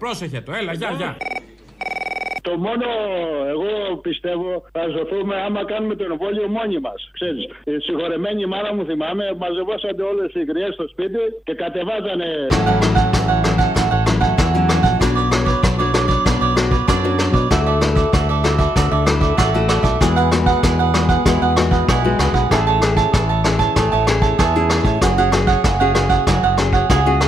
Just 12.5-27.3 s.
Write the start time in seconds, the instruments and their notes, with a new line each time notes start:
12.50 fingered electric bass A1, nylon-string guitar A2 F#3 C#4 E4, cavaquinho F#4 A4 C#5 F#5, kick, cross-stick, closed hi-hat
12.66 nylon-string guitar F#3 C#4 E4, cavaquinho A4 C#5 F#5
12.81 nylon-string guitar F#3 C#4 E4, muted cavaquinho stroke, cross-stick, closed hi-hat
12.95 cavaquinho A4 C#5 F#5, kick, closed hi-hat
13.13 fingered electric bass A1, nylon-string guitar E3, cavaquinho F#4 A4 C#5 F#5, kick, cross-stick, closed hi-hat
13.28 cavaquinho A4 C#5 F#5
13.44 nylon-string guitar F#3 C#4 E4, cross-stick, closed hi-hat
13.58 cavaquinho A4 C#5 F#5, kick, closed hi-hat
13.75 fingered electric bass A1, nylon-string guitar A2, cavaquinho F#4 A4 C#5 F#5, kick, cross-stick, closed hi-hat
13.91 fingered electric bass A1, cavaquinho A4 C#5 F#5
14.05 nylon-string guitar F#3 C#4 E4, muted cavaquinho stroke, cross-stick, closed hi-hat
14.20 cavaquinho A4 C#5 F#5, kick
14.38 fingered electric bass E2, nylon-string guitar E3, cavaquinho F#4 A4 C#5 F#5, kick, cross-stick, closed hi-hat
14.54 nylon-string guitar F#3 C#4 E4, closed hi-hat
14.68 cavaquinho F#4 A4 C#5 F#5, cross-stick, closed hi-hat
14.82 fingered electric bass A#1, cavaquinho A4 C#5 F#5, kick, closed hi-hat
15.00 fingered electric bass B1, nylon-string guitar B3 D4 F#4 C#5, cavaquinho D4 B4 C#5 D5, kick, cross-stick, closed hi-hat
15.15 cavaquinho B4 C#5 D5, closed hi-hat
15.31 nylon-string guitar D4 F#4 C#5, muted cavaquinho stroke, cross-stick, closed hi-hat
15.45 cavaquinho B4 C#5 D5, kick
15.62 fingered electric bass B1, nylon-string guitar F#3, cavaquinho D4 B4 C#5 D5, kick, cross-stick, closed hi-hat
15.78 nylon-string guitar D4 F#4 C#5, cavaquinho B4 C#5 D5
15.94 nylon-string guitar D4 F#4 C#5, cross-stick, closed hi-hat
16.08 cavaquinho B4 C#5 D5, kick, closed hi-hat
16.25 fingered electric bass B1, nylon-string guitar B3, cavaquinho D4 B4 C#5 D5, kick, cross-stick, closed hi-hat
16.41 fingered electric bass B1, cavaquinho B4 C#5 D5
16.56 nylon-string guitar D4 F#4 C#5, muted cavaquinho stroke, cross-stick, closed hi-hat
16.71 cavaquinho B4 C#5 D5, kick
16.87 fingered electric bass F#2, nylon-string guitar F#3 D4 F#4 C#5, cavaquinho D4 B4 C#5 D5, kick, cross-stick, closed hi-hat
17.04 nylon-string guitar D4 F#4 C#5
17.18 cavaquinho D4 B4 C#5 D5, cross-stick, closed hi-hat
17.32 fingered electric bass B2, cavaquinho B4 C#5 D5, kick
17.50 fingered electric bass D2, nylon-string guitar D3 A3 E4 F#4, cavaquinho F#4 A4 D5 E5, kick, cross-stick, closed hi-hat
17.66 cavaquinho A4 D5 E5
17.81 nylon-string guitar A3 E4 F#4, muted cavaquinho stroke, cross-stick, closed hi-hat
17.95 cavaquinho A4 D5 E5, kick, closed hi-hat
18.12 fingered electric bass D2, nylon-string guitar A3, cavaquinho F#4 A4 D5 E5, kick, cross-stick, closed hi-hat
18.29 cavaquinho A4 D5 E5
18.44 nylon-string guitar A3 E4 F#4, cross-stick, closed hi-hat
18.58 cavaquinho A4 D5 E5, kick, closed hi-hat
18.76 fingered electric bass D2, nylon-string guitar D3, cavaquinho F#4 A4 D5 E5, kick, cross-stick, closed hi-hat
18.91 fingered electric bass D2, cavaquinho A4 D5 E5
19.06 nylon-string guitar A3 E4 F#4, muted cavaquinho stroke, cross-stick, closed hi-hat
19.21 cavaquinho A4 D5 E5, kick
19.37 fingered electric bass A1, nylon-string guitar A3, cavaquinho F#4 A4 D5 E5, kick, cross-stick, closed hi-hat
19.54 nylon-string guitar A3 E4 F#4, closed hi-hat
19.68 cavaquinho F#4 A4 D5 E5, cross-stick, closed hi-hat
19.83 fingered electric bass B1, cavaquinho A4 D5 E5, kick, closed hi-hat
20.00 fingered electric bass E2, nylon-string guitar E3 G#3 B3 F#4, cavaquinho E4 G#4 B4 F#5, kick, cross-stick, closed hi-hat
20.16 cavaquinho G#4 B4 F#5, closed hi-hat
20.31 nylon-string guitar G#3 B3 F#4, muted cavaquinho stroke, cross-stick, closed hi-hat
20.46 cavaquinho G#4 B4 F#5, kick
20.63 fingered electric bass E2, nylon-string guitar B2, cavaquinho E4 G#4 B4 F#5, kick, cross-stick, closed hi-hat
20.79 cavaquinho G#4 B4 F#5
20.94 nylon-string guitar G#3 B3 F#4, cross-stick, closed hi-hat
21.09 cavaquinho G#4 B4 F#5, kick, closed hi-hat
21.25 fingered electric bass E2, nylon-string guitar E3 G#3 B3 F#4, cavaquinho E4 G#4 B4 F#5, kick, cross-stick, closed hi-hat
21.42 fingered electric bass E2, cavaquinho G#4 B4 F#5
21.56 nylon-string guitar G#3 B3 F#4, muted cavaquinho stroke, cross-stick, closed hi-hat
21.71 cavaquinho G#4 B4 F#5, kick
21.88 fingered electric bass B1, nylon-string guitar B2, cavaquinho E4 G#4 B4 F#5, kick, cross-stick, closed hi-hat
22.04 nylon-string guitar G#3 B3 F#4
22.19 fingered electric bass C#2, cavaquinho E4 G#4 B4 F#5, cross-stick, closed hi-hat
22.32 fingered electric bass B1, cavaquinho G#4 B4 F#5, kick
22.51 fingered electric bass A1, nylon-string guitar A3 C#4 E4 G#4, cavaquinho G#4 C#5 E5 A5, kick, cross-stick, closed hi-hat
22.67 cavaquinho C#5 E5 A5
22.82 nylon-string guitar C#4 E4 G#4, muted cavaquinho stroke, cross-stick, closed hi-hat
22.97 cavaquinho C#5 E5 A5, kick, closed hi-hat
23.13 fingered electric bass A1, nylon-string guitar E3, cavaquinho G#4 C#5 E5 A5, kick, cross-stick, closed hi-hat
23.29 cavaquinho C#5 E5 A5
23.44 nylon-string guitar C#4 E4 G#4, cross-stick, closed hi-hat
23.59 cavaquinho C#5 E5 A5, kick, closed hi-hat
23.76 fingered electric bass A1, nylon-string guitar A3, cavaquinho G#4 C#5 E5 A5, kick, cross-stick, closed hi-hat
23.92 fingered electric bass A1, cavaquinho C#5 E5 A5
24.07 nylon-string guitar C#4 E4 G#4, muted cavaquinho stroke, cross-stick, closed hi-hat
24.22 cavaquinho C#5 E5 A5, kick
24.39 fingered electric bass E2, nylon-string guitar E3, cavaquinho G#4 C#5 E5 A5, kick, cross-stick, closed hi-hat
24.55 nylon-string guitar C#4 E4 G#4, closed hi-hat
24.70 cavaquinho G#4 C#5 E5 A5, cross-stick, closed hi-hat
24.83 fingered electric bass A2, cavaquinho C#5 E5 A5, kick, closed hi-hat
25.01 fingered electric bass F#1, nylon-string guitar F#3 C#4 F#4 G#4, cavaquinho F#4 G#4 C#5 F#5, kick, cross-stick, closed hi-hat
25.18 nylon-string guitar C#4 F#4 G#4, cavaquinho G#4 C#5 F#5, closed hi-hat
25.32 nylon-string guitar C#4 F#4 G#4, muted cavaquinho stroke, cross-stick, closed hi-hat
25.47 cavaquinho G#4 C#5 F#5, kick
25.64 fingered electric bass F#1, nylon-string guitar C#3, cavaquinho F#4 G#4 C#5 F#5, kick, cross-stick, closed hi-hat
25.80 nylon-string guitar C#4 F#4 G#4, cavaquinho G#4 C#5 F#5
25.95 nylon-string guitar C#4 F#4 G#4, cross-stick, closed hi-hat
26.09 cavaquinho G#4 C#5 F#5, kick, closed hi-hat
26.27 fingered electric bass F#1, nylon-string guitar F#3, cavaquinho F#4 G#4 C#5 F#5, kick, cross-stick, closed hi-hat
26.43 fingered electric bass F#1, cavaquinho G#4 C#5 F#5
26.57 nylon-string guitar C#4 F#4 G#4, muted cavaquinho stroke, cross-stick, closed hi-hat
26.73 cavaquinho G#4 C#5 F#5, kick
26.90 fingered electric bass C#2, nylon-string guitar C#3 C#4 F#4 G#4, cavaquinho F#4 G#4 C#5 F#5, kick, cross-stick, closed hi-hat
27.06 nylon-string guitar C#4 F#4 G#4
27.20 cavaquinho F#4 G#4 C#5 F#5, cross-stick, closed hi-hat